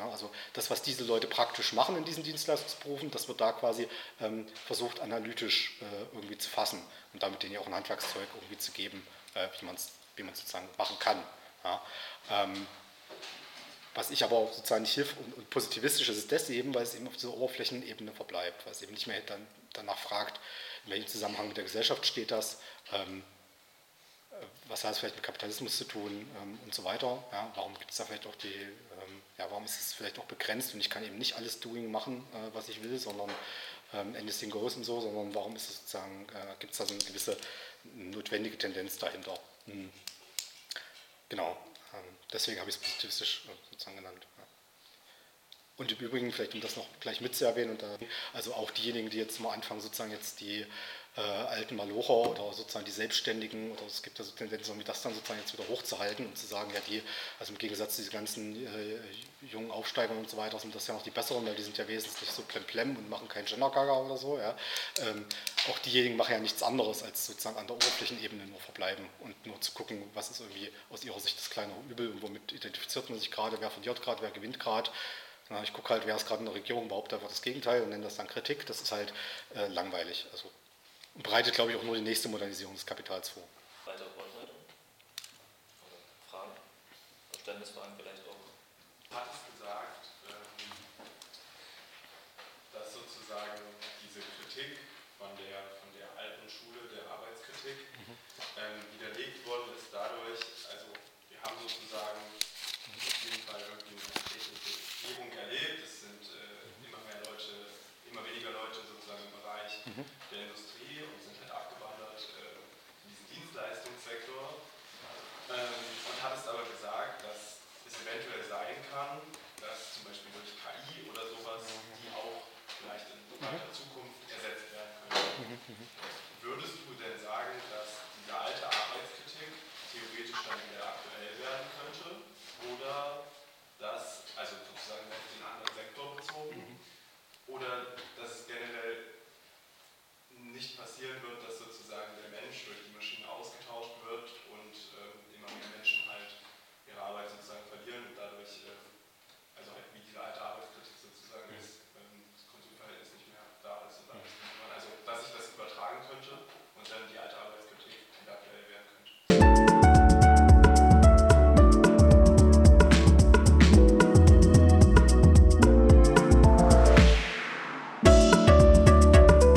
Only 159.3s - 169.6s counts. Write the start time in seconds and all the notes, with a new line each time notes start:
Already playing: G4 A4 C5 D5 F5
159.30 E4 A4
159.38 F#3 A3 D4 E4 F#4 A5, kick, low conga, shaker
159.43 F#4 C#5
159.56 shaker
159.68 cross-stick, high conga, shaker
159.83 D2 F#5, shaker
159.94 kick, low conga, shaker
160.10 high conga, shaker
160.22 D2 F#5, low conga, shaker
160.37 shaker
160.49 C#2, kick, shaker
160.64 C#2, cross-stick, high conga, shaker
160.76 shaker
160.91 D2, high conga, shaker
161.03 E5, kick, shaker
161.18 shaker
161.30 C#2, cross-stick, low conga, shaker
161.54 A3 D4 E4 D5, kick, low conga, shaker
161.59 F#4 D5
161.72 shaker
161.84 cross-stick, high conga, shaker
161.99 D2, shaker
162.11 kick, low conga, shaker
162.26 high conga, shaker
162.38 D2, low conga, shaker
162.53 shaker
162.65 C#2, kick, shaker
162.80 cross-stick, high conga, shaker
162.92 snare, shaker
163.07 C#2, high conga, shaker
163.19 kick, shaker
163.34 cross-stick, shaker
163.46 D2, low conga, shaker
163.61 snare
163.70 G#3 B3 D#4 E4 F#4 D#5, kick, low conga, shaker
163.76 F#4 B4
163.88 shaker
164.00 cross-stick, high conga, shaker
164.15 E2, shaker
164.27 kick, low conga, shaker
164.42 high conga, shaker
164.54 E2, low conga, shaker
164.69 shaker
164.81 B1, kick, shaker
164.96 B1, cross-stick, high conga, shaker
165.09 shaker
165.23 D#2, high conga, shaker
165.35 kick, shaker
165.51 shaker
165.60 A#1 D3 A#3 C4 D4 F4 A4, cross-stick, low conga, shaker
165.65 A4 C5
165.90 kick, noise sweep, low conga, shaker
166.04 shaker
166.17 cross-stick, high conga, shaker
166.31 A#1, shaker
166.43 E5 A5, kick, low conga, shaker
166.58 C5 F5, high conga, shaker
166.70 A#1 A#4 E5, low conga, shaker
166.85 A4 D5, shaker
166.98 kick, snare
168.03 E3 F#3 A3 D4 E4 F#4 C#5 E5, kick, crash, low conga, shaker
168.07 F#4 D5 E5
168.21 shaker
168.33 cross-stick, high conga, shaker
168.47 D2 F#4 C#5 D5 E5, shaker
168.60 kick, low conga, shaker
168.75 high conga, shaker
168.86 D2 F#4 C#5 D5 E5, low conga, shaker
169.02 shaker
169.13 C#2 F#4 C#5 D5 E5, kick, shaker
169.29 C#2, cross-stick, high conga, shaker
169.41 B4, shaker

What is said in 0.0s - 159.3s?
Also das, was diese Leute praktisch machen in diesen Dienstleistungsberufen, das wird da quasi ähm, versucht analytisch äh, irgendwie zu fassen und damit denen ja auch ein Handwerkszeug irgendwie zu geben, äh, wie man es wie sozusagen machen kann. Ja? Ähm, was ich aber sozusagen nicht hilft und, und positivistisch ist, ist das eben, weil es eben auf dieser Oberflächenebene verbleibt, weil es eben nicht mehr dann, danach fragt, in welchem Zusammenhang mit der Gesellschaft steht das, ähm, was hat es vielleicht mit Kapitalismus zu tun ähm, und so weiter. Ja, warum gibt es da vielleicht auch die, ähm, ja, warum ist es vielleicht auch begrenzt und ich kann eben nicht alles Doing machen, äh, was ich will, sondern ähm, anything goes und so, sondern warum ist es sozusagen, äh, gibt es da so eine gewisse notwendige Tendenz dahinter. Hm. Genau, ähm, deswegen habe ich es positivistisch äh, sozusagen genannt. Ja. Und im Übrigen, vielleicht um das noch gleich mitzuerwähnen, und da, also auch diejenigen, die jetzt mal anfangen, sozusagen jetzt die äh, alten Malocher oder sozusagen die Selbstständigen oder es gibt ja so Tendenzen, das dann sozusagen jetzt wieder hochzuhalten und zu sagen, ja die, also im Gegensatz zu diesen ganzen äh, jungen Aufsteigern und so weiter, sind das ja noch die besseren, weil die sind ja wesentlich so plemplem und machen keinen Gendergaga oder so. Ja. Ähm, auch diejenigen machen ja nichts anderes, als sozusagen an der Oberflächenebene nur verbleiben und nur zu gucken, was ist irgendwie aus ihrer Sicht das kleinere Übel und womit identifiziert man sich gerade, wer verliert gerade, wer gewinnt gerade. ich gucke halt, wer ist gerade in der Regierung, behauptet einfach das Gegenteil und nenne das dann Kritik. Das ist halt äh, langweilig. Also und bereitet, glaube ich, auch nur die nächste Modernisierung des Kapitals vor. Weitere Wortmeldungen? Fragen? Verständnisfragen vielleicht auch? Hat es gesagt, ähm, dass sozusagen diese Kritik von der, von der alten Schule der Arbeitskritik mhm. ähm, widerlegt worden ist dadurch, also wir haben sozusagen auf jeden Fall irgendwie eine Technisierung erlebt, es sind äh, immer mehr Leute, immer weniger Leute sozusagen im Bereich mhm. der Industrie Ähm, und hat es aber gesagt, dass es eventuell sein kann, dass zum Beispiel durch KI oder sowas die auch vielleicht in weiter Zukunft ersetzt werden können. Würdest du denn sagen, dass diese alte Arbeitskritik theoretisch dann wieder aktuell werden könnte? Oder dass, also sozusagen auf den anderen Sektor bezogen, oder dass es generell nicht passieren wird, dass sozusagen der Mensch durch die Maschine ausgetauscht wird und ähm, immer mehr Menschen halt ihre Arbeit sozusagen verlieren und dadurch, äh, also halt wie diese alte Arbeitskritik sozusagen ist, ähm, das Konsumverhältnis nicht mehr da ist und alles. Also, dass ich das übertragen könnte und dann die alte Arbeitskritik wieder aktuell werden könnte.